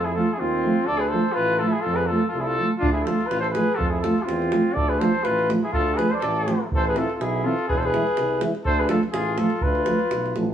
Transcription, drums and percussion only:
2.82 davul low medium
3.07 davul high medium
3.21 davul high soft
3.31 davul high medium
3.44 davul high soft
3.55 davul high medium
3.80 davul low medium
4.04 davul high medium
4.18 davul high soft
4.29 davul high medium
4.42 davul high soft
4.52 davul high medium
4.77 davul low medium
5.01 davul high medium
5.15 davul high soft
5.25 davul high medium
5.39 davul high soft
5.50 davul high medium
5.73 davul low medium
5.88 davul high soft
5.99 davul high medium
6.22 davul high medium
6.37 davul high soft
6.48 davul high medium
6.72 davul low medium
6.85 davul high soft
6.96 davul high medium
7.10 davul high soft
7.21 davul high medium
7.58 davul high soft
7.69 davul low medium
7.83 davul high soft
7.94 davul high medium
8.07 davul high soft
8.17 davul high medium
8.41 davul high medium
8.55 davul high soft
8.65 davul low medium
8.89 davul high medium
9.03 davul high soft
9.14 davul high medium
9.38 davul high medium
9.50 davul high soft
9.61 davul low medium
9.75 davul high soft
9.86 davul high medium
9.99 davul high soft
10.11 davul high medium
10.26 davul high soft
10.36 davul high medium

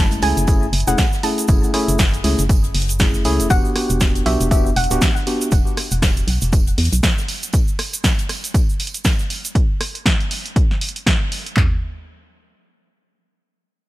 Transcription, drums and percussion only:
0.11 closed hi-hat soft
0.11 cabasa soft
0.22 cross-stick medium
0.22 open hi-hat loud
0.22 tambourine medium
0.37 closed hi-hat medium
0.37 cabasa medium
0.47 kick loud
0.47 closed hi-hat medium
0.47 tambourine medium
0.47 cabasa medium
0.62 cabasa soft
0.73 open hi-hat loud
0.73 tambourine medium
0.80 closed hi-hat medium
0.88 closed hi-hat medium
0.88 cabasa medium
0.98 kick loud
0.98 snare loud
0.98 closed hi-hat medium
0.98 tambourine medium
0.98 cabasa medium
1.13 snare soft
1.13 cabasa soft
1.23 open hi-hat medium
1.23 tambourine medium
1.38 closed hi-hat medium
1.38 cabasa medium
1.48 kick loud
1.48 closed hi-hat medium
1.48 tambourine medium
1.48 cabasa medium
1.63 cabasa soft
1.74 cross-stick medium
1.74 open hi-hat loud
1.74 tambourine medium
1.88 closed hi-hat soft
1.88 cabasa medium
1.99 kick loud
1.99 snare loud
1.99 closed hi-hat medium
1.99 tambourine medium
1.99 cabasa medium
2.14 closed hi-hat soft
2.14 cabasa soft
2.24 open hi-hat loud
2.24 tambourine medium
2.39 closed hi-hat medium
2.39 cabasa medium
2.49 kick loud
2.49 closed hi-hat medium
2.49 tambourine medium
2.49 cabasa medium
2.64 closed hi-hat soft
2.64 cabasa soft
2.74 open hi-hat loud
2.74 open hi-hat medium
2.82 closed hi-hat medium
2.89 closed hi-hat soft
2.89 closed hi-hat medium
2.89 cabasa medium
2.99 kick loud
2.99 snare loud
2.99 closed hi-hat medium
2.99 tambourine medium
2.99 cabasa medium
3.14 snare soft
3.14 cabasa soft
3.24 open hi-hat medium
3.24 tambourine medium
3.40 closed hi-hat medium
3.40 cabasa medium
3.50 kick loud
3.50 closed hi-hat medium
3.50 tambourine medium
3.50 cabasa medium
3.65 cabasa soft
3.76 cross-stick medium
3.76 open hi-hat loud
3.76 tambourine medium
3.90 closed hi-hat soft
3.90 cabasa medium
4.00 kick loud
4.00 snare loud
4.00 closed hi-hat medium
4.00 tambourine medium
4.00 cabasa medium
4.15 closed hi-hat soft
4.15 closed hi-hat medium
4.15 cabasa soft
4.26 cross-stick medium
4.26 open hi-hat medium
4.26 tambourine medium
4.41 closed hi-hat medium
4.41 cabasa medium
4.51 kick loud
4.51 closed hi-hat medium
4.51 tambourine medium
4.51 cabasa medium
4.66 cabasa soft
4.76 open hi-hat loud
4.76 tambourine medium
4.84 closed hi-hat medium
4.91 closed hi-hat medium
4.91 cabasa medium
5.01 kick loud
5.01 snare loud
5.01 closed hi-hat medium
5.01 tambourine medium
5.01 cabasa medium
5.16 snare soft
5.16 cabasa soft
5.27 open hi-hat medium
5.27 tambourine medium
5.41 closed hi-hat soft
5.41 cabasa medium
5.51 kick loud
5.51 closed hi-hat medium
5.51 tambourine medium
5.51 cabasa medium
5.67 cabasa soft
5.77 cross-stick medium
5.77 open hi-hat loud
5.77 tambourine medium
5.91 closed hi-hat medium
5.91 cabasa medium
6.02 kick loud
6.02 snare loud
6.02 closed hi-hat medium
6.02 tambourine medium
6.02 cabasa medium
6.17 closed hi-hat soft
6.17 cabasa soft
6.28 open hi-hat medium
6.28 tambourine medium
6.41 closed hi-hat medium
6.41 cabasa medium
6.53 kick loud
6.53 closed hi-hat medium
6.53 tambourine medium
6.53 cabasa medium
6.67 closed hi-hat soft
6.67 cabasa soft
6.78 open hi-hat medium
6.78 open hi-hat loud
6.85 closed hi-hat medium
6.93 closed hi-hat soft
6.93 closed hi-hat medium
6.93 cabasa medium
7.03 kick loud
7.03 snare loud
7.03 closed hi-hat medium
7.03 tambourine medium
7.03 cabasa medium
7.18 snare soft
7.18 cabasa soft
7.28 open hi-hat medium
7.28 tambourine medium
7.43 closed hi-hat medium
7.43 cabasa medium
7.53 kick loud
7.53 closed hi-hat medium
7.53 tambourine medium
7.53 cabasa medium
7.68 cabasa soft
7.79 cross-stick medium
7.79 open hi-hat loud
7.79 tambourine medium
7.93 closed hi-hat medium
7.93 cabasa medium
8.04 kick loud
8.04 snare loud
8.04 closed hi-hat medium
8.04 tambourine loud
8.04 cabasa medium
8.19 closed hi-hat soft
8.19 closed hi-hat medium
8.19 cabasa soft
8.29 cross-stick medium
8.29 open hi-hat medium
8.29 tambourine medium
8.44 closed hi-hat medium
8.44 cabasa medium
8.54 kick loud
8.54 closed hi-hat medium
8.54 tambourine medium
8.54 cabasa medium
8.69 cabasa soft
8.80 open hi-hat loud
8.80 tambourine medium
8.87 closed hi-hat medium
8.94 closed hi-hat medium
8.94 cabasa medium
9.04 kick loud
9.04 snare loud
9.04 closed hi-hat medium
9.04 tambourine loud
9.04 cabasa medium
9.19 snare soft
9.19 cabasa soft
9.30 open hi-hat medium
9.30 tambourine medium
9.45 closed hi-hat medium
9.45 cabasa medium
9.55 kick loud
9.55 closed hi-hat medium
9.81 cross-stick medium
9.81 open hi-hat loud
9.95 closed hi-hat medium
10.06 kick loud
10.06 snare loud
10.06 closed hi-hat medium
10.20 closed hi-hat soft
10.31 open hi-hat loud
10.46 closed hi-hat medium
10.56 kick loud
10.56 closed hi-hat medium
10.71 snare soft
10.81 open hi-hat loud
10.89 closed hi-hat medium
10.96 closed hi-hat medium
11.06 kick loud
11.06 cross-stick medium
11.06 snare loud
11.06 closed hi-hat medium
11.32 open hi-hat medium
11.46 closed hi-hat medium
11.57 kick loud
11.57 clap medium
11.57 floor tom loud

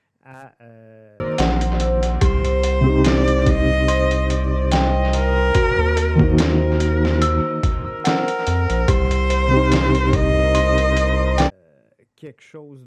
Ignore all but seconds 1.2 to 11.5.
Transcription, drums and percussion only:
1.38 snare loud
1.38 closed hi-hat medium
1.61 closed hi-hat soft
1.80 closed hi-hat medium
2.03 closed hi-hat soft
2.21 kick loud
2.21 closed hi-hat medium
2.45 closed hi-hat soft
2.63 closed hi-hat medium
3.04 snare loud
3.04 closed hi-hat medium
3.28 closed hi-hat soft
3.46 kick medium
3.46 closed hi-hat medium
3.88 closed hi-hat medium
4.11 closed hi-hat soft
4.30 closed hi-hat medium
4.71 snare loud
4.71 closed hi-hat medium
5.13 closed hi-hat medium
5.55 kick loud
5.55 closed hi-hat medium
5.97 closed hi-hat medium
6.19 kick loud
6.38 snare loud
6.38 closed hi-hat medium
6.80 closed hi-hat medium
7.05 snare soft
7.22 closed hi-hat medium
7.63 kick medium
7.63 closed hi-hat medium
8.05 snare loud
8.05 closed hi-hat medium
8.28 closed hi-hat soft
8.47 closed hi-hat medium
8.70 closed hi-hat soft
8.88 kick loud
8.88 closed hi-hat medium
9.11 closed hi-hat soft
9.30 closed hi-hat medium
9.72 snare loud
9.72 closed hi-hat medium
9.95 closed hi-hat soft
10.13 kick loud
10.13 closed hi-hat medium
10.55 closed hi-hat medium
10.78 closed hi-hat soft
10.97 closed hi-hat medium
11.38 snare loud
11.38 closed hi-hat medium

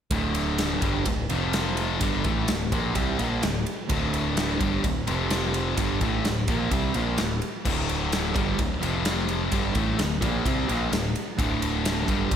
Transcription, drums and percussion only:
0.11 kick medium
0.11 ride medium
0.35 ride medium
0.58 snare loud
0.58 ride medium
0.82 kick loud
0.82 ride medium
1.05 kick loud
1.05 ride loud
1.30 ride medium
1.53 snare loud
1.53 ride medium
1.77 ride medium
2.01 kick loud
2.01 ride loud
2.24 kick loud
2.24 ride medium
2.48 snare loud
2.48 ride medium
2.72 kick loud
2.72 ride medium
2.95 kick loud
2.95 ride medium
3.19 ride medium
3.43 snare loud
3.43 ride medium
3.66 ride medium
3.89 kick medium
3.89 ride medium
4.14 ride medium
4.37 snare loud
4.37 ride medium
4.61 kick loud
4.61 ride medium
4.84 kick medium
4.84 ride medium
5.07 ride medium
5.30 snare loud
5.30 ride medium
5.54 ride medium
5.77 kick loud
5.77 ride loud
6.01 kick loud
6.01 ride medium
6.25 snare loud
6.25 ride medium
6.48 kick loud
6.48 ride medium
6.71 kick loud
6.71 ride medium
6.94 ride medium
7.18 snare loud
7.18 ride medium
7.42 ride medium
7.65 kick loud
7.65 crash loud
7.89 ride medium
8.12 snare loud
8.12 ride medium
8.36 kick loud
8.36 ride medium
8.59 kick medium
8.59 ride medium
8.83 ride medium
9.05 snare loud
9.05 ride loud
9.29 ride medium
9.52 kick loud
9.52 ride medium
9.75 kick loud
9.75 ride medium
9.99 snare loud
9.99 ride loud
10.22 kick loud
10.22 ride medium
10.46 kick loud
10.46 ride medium
10.69 ride medium
10.93 snare loud
10.93 ride medium
11.16 ride medium
11.39 kick medium
11.39 ride medium
11.62 ride medium
11.85 snare loud
11.85 ride loud
12.08 kick loud
12.08 ride medium
12.31 kick medium
12.31 ride medium

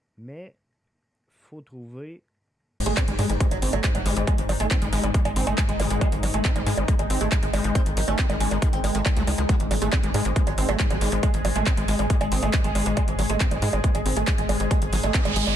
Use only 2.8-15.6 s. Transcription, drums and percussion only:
2.86 closed hi-hat medium
2.97 kick loud
2.97 clap loud
2.97 closed hi-hat medium
2.97 high bongo medium
3.08 closed hi-hat medium
3.19 open hi-hat loud
3.19 high bongo soft
3.30 closed hi-hat soft
3.40 kick loud
3.40 closed hi-hat medium
3.51 closed hi-hat medium
3.51 high bongo soft
3.62 open hi-hat loud
3.73 closed hi-hat medium
3.73 high bongo medium
3.84 kick loud
3.84 clap loud
3.84 closed hi-hat medium
3.95 closed hi-hat medium
3.95 high bongo soft
4.06 open hi-hat loud
4.17 closed hi-hat medium
4.27 kick loud
4.27 closed hi-hat medium
4.27 high bongo soft
4.38 closed hi-hat medium
4.49 open hi-hat loud
4.49 high bongo medium
4.60 closed hi-hat medium
4.71 kick loud
4.71 clap loud
4.71 closed hi-hat medium
4.71 high bongo soft
4.82 closed hi-hat medium
4.93 open hi-hat loud
5.04 closed hi-hat medium
5.04 high bongo soft
5.14 kick loud
5.14 closed hi-hat medium
5.25 closed hi-hat medium
5.25 high bongo medium
5.36 open hi-hat loud
5.47 closed hi-hat medium
5.47 high bongo soft
5.58 kick loud
5.58 clap loud
5.58 closed hi-hat medium
5.69 closed hi-hat medium
5.80 open hi-hat loud
5.80 high bongo soft
5.90 closed hi-hat medium
6.01 kick loud
6.01 closed hi-hat medium
6.01 high bongo medium
6.12 closed hi-hat medium
6.23 open hi-hat loud
6.23 high bongo soft
6.34 closed hi-hat medium
6.45 kick loud
6.45 clap loud
6.45 closed hi-hat medium
6.56 closed hi-hat medium
6.56 high bongo soft
6.67 open hi-hat loud
6.77 closed hi-hat soft
6.77 high bongo medium
6.88 kick loud
6.88 closed hi-hat medium
6.99 closed hi-hat medium
6.99 high bongo soft
7.10 open hi-hat loud
7.21 closed hi-hat medium
7.32 kick loud
7.32 clap loud
7.32 closed hi-hat medium
7.32 high bongo soft
7.43 closed hi-hat medium
7.54 open hi-hat loud
7.54 high bongo medium
7.64 closed hi-hat medium
7.75 kick loud
7.75 closed hi-hat medium
7.75 high bongo soft
7.86 closed hi-hat medium
7.97 open hi-hat loud
8.08 closed hi-hat soft
8.08 high bongo soft
8.19 kick loud
8.19 clap loud
8.19 closed hi-hat medium
8.30 closed hi-hat medium
8.30 high bongo medium
8.40 open hi-hat loud
8.51 closed hi-hat soft
8.51 high bongo soft
8.62 kick loud
8.62 closed hi-hat medium
8.73 closed hi-hat soft
8.84 open hi-hat loud
8.84 high bongo soft
8.95 closed hi-hat soft
9.06 kick loud
9.06 clap loud
9.06 closed hi-hat medium
9.06 high bongo medium
9.17 closed hi-hat medium
9.27 open hi-hat loud
9.27 high bongo soft
9.38 closed hi-hat soft
9.49 kick loud
9.49 closed hi-hat medium
9.60 closed hi-hat medium
9.71 open hi-hat loud
9.71 high bongo soft
9.82 closed hi-hat soft
9.93 kick loud
9.93 clap loud
9.93 closed hi-hat medium
9.93 high bongo medium
10.03 closed hi-hat medium
10.14 open hi-hat loud
10.14 high bongo soft
10.25 closed hi-hat soft
10.36 kick loud
10.36 closed hi-hat medium
10.47 closed hi-hat medium
10.47 high bongo soft
10.58 open hi-hat loud
10.69 closed hi-hat soft
10.69 high bongo medium
10.80 kick loud
10.80 clap loud
10.80 closed hi-hat medium
10.90 closed hi-hat medium
10.90 high bongo soft
11.01 open hi-hat loud
11.12 closed hi-hat soft
11.23 kick loud
11.23 closed hi-hat medium
11.23 high bongo soft
11.34 closed hi-hat medium
11.45 open hi-hat loud
11.45 high bongo medium
11.56 closed hi-hat medium
11.66 kick loud
11.66 clap loud
11.66 closed hi-hat medium
11.66 high bongo soft
11.77 closed hi-hat medium
11.88 open hi-hat loud
11.99 closed hi-hat soft
11.99 high bongo soft
12.10 kick loud
12.10 closed hi-hat medium
12.21 closed hi-hat medium
12.21 high bongo medium
12.32 open hi-hat loud
12.43 closed hi-hat medium
12.43 high bongo soft
12.53 kick loud
12.53 clap loud
12.53 closed hi-hat medium
12.64 closed hi-hat medium
12.75 open hi-hat loud
12.75 high bongo soft
12.86 closed hi-hat medium
12.97 kick loud
12.97 closed hi-hat medium
12.97 high bongo medium
13.08 closed hi-hat medium
13.19 open hi-hat loud
13.19 high bongo soft
13.30 closed hi-hat medium
13.40 kick loud
13.40 clap loud
13.40 closed hi-hat medium
13.51 closed hi-hat medium
13.51 high bongo soft
13.62 open hi-hat loud
13.73 closed hi-hat medium
13.73 high bongo medium
13.84 kick loud
13.84 closed hi-hat medium
13.95 closed hi-hat medium
13.95 high bongo soft
14.06 open hi-hat loud
14.17 closed hi-hat medium
14.27 kick loud
14.27 clap loud
14.27 closed hi-hat medium
14.27 high bongo soft
14.38 closed hi-hat medium
14.49 open hi-hat loud
14.49 high bongo medium
14.60 closed hi-hat medium
14.71 kick loud
14.71 closed hi-hat medium
14.71 high bongo soft
14.82 closed hi-hat medium
14.93 open hi-hat loud
15.03 closed hi-hat medium
15.03 high bongo soft
15.14 kick loud
15.14 clap loud
15.14 closed hi-hat medium
15.25 closed hi-hat medium
15.25 high bongo medium
15.36 open hi-hat loud
15.47 open hi-hat medium
15.47 high bongo soft

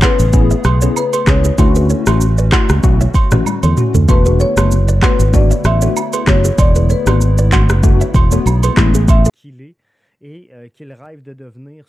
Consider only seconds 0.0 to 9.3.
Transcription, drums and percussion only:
0.02 kick loud
0.02 cross-stick medium
0.02 clap loud
0.02 high agogo medium
0.02 shaker medium
0.19 shaker medium
0.33 kick loud
0.33 shaker medium
0.51 shaker medium
0.64 cross-stick medium
0.64 high agogo medium
0.64 shaker medium
0.82 shaker loud
0.96 low woodblock medium
0.96 shaker medium
1.13 high agogo medium
1.13 shaker medium
1.27 kick loud
1.27 cross-stick loud
1.27 clap loud
1.27 shaker medium
1.44 shaker loud
1.58 kick loud
1.58 high agogo medium
1.58 shaker medium
1.75 shaker medium
1.90 shaker soft
2.07 cross-stick loud
2.07 high agogo medium
2.07 shaker medium
2.21 shaker medium
2.38 shaker medium
2.52 kick loud
2.52 cross-stick loud
2.52 clap loud
2.52 high agogo medium
2.52 shaker medium
2.69 cross-stick loud
2.69 shaker medium
2.83 kick loud
2.83 shaker medium
3.01 shaker medium
3.14 kick medium
3.14 high agogo medium
3.14 shaker soft
3.31 cross-stick loud
3.31 mid tom loud
3.31 shaker loud
3.46 high tom medium
3.46 low woodblock medium
3.46 shaker medium
3.63 mid tom medium
3.63 high agogo medium
3.63 shaker medium
3.77 mid tom medium
3.77 shaker medium
3.95 floor tom loud
3.95 shaker loud
4.09 kick loud
4.09 high agogo medium
4.09 shaker medium
4.26 shaker medium
4.40 shaker soft
4.57 cross-stick loud
4.57 high agogo medium
4.57 shaker medium
4.71 shaker medium
4.88 shaker medium
5.02 kick loud
5.02 cross-stick medium
5.02 clap medium
5.02 high agogo medium
5.02 shaker medium
5.20 shaker medium
5.34 kick loud
5.34 shaker medium
5.51 shaker medium
5.64 cross-stick medium
5.64 high agogo medium
5.64 shaker medium
5.82 shaker loud
5.97 low woodblock medium
5.97 shaker medium
6.13 high agogo medium
6.13 shaker medium
6.27 kick loud
6.27 cross-stick loud
6.27 clap medium
6.27 shaker medium
6.45 shaker loud
6.58 kick loud
6.58 high agogo medium
6.58 shaker medium
6.75 shaker medium
6.90 shaker soft
7.07 cross-stick loud
7.07 high agogo medium
7.07 shaker medium
7.21 shaker medium
7.38 shaker medium
7.52 kick loud
7.52 clap loud
7.52 high agogo medium
7.52 shaker medium
7.69 cross-stick loud
7.69 shaker medium
7.83 kick loud
7.83 shaker medium
8.01 shaker medium
8.14 kick medium
8.14 high agogo medium
8.14 shaker medium
8.32 shaker loud
8.47 low woodblock medium
8.47 shaker medium
8.63 high agogo medium
8.63 shaker medium
8.77 kick loud
8.77 cross-stick loud
8.77 clap loud
8.77 shaker medium
8.94 shaker loud
9.08 kick loud
9.08 high agogo medium
9.08 shaker medium
9.25 shaker medium

